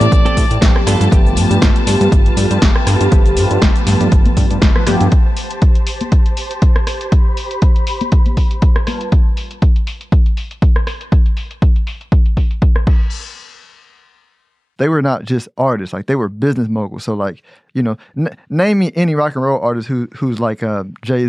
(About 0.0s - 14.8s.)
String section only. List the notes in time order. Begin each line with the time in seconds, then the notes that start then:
Already playing: C4 G4 A5
0.87 F4 B4
5.12 G4 C5
7.12 B5
8.87 G3 F4 B4 A5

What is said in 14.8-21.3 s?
They were not just artists; like they were business moguls. So, like you know, n- name me any rock and roll artist who who's like uh, Jay